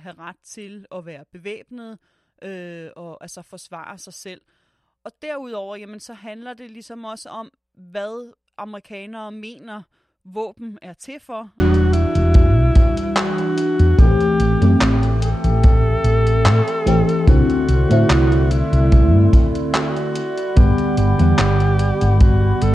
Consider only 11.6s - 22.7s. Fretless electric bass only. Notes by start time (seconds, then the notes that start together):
Already playing: E1
12.15 E1
12.56 B1
13.80 E2
13.98 A1
14.40 A1
14.61 F#2
14.81 A1
15.44 A1
16.04 A1
16.45 A2
16.86 A1
17.27 C2
17.69 C2
17.90 A2
18.10 C2
18.72 C2
19.14 G2
20.57 G1
20.98 G1
21.20 E2
21.39 G1
22.02 G1
22.62 G1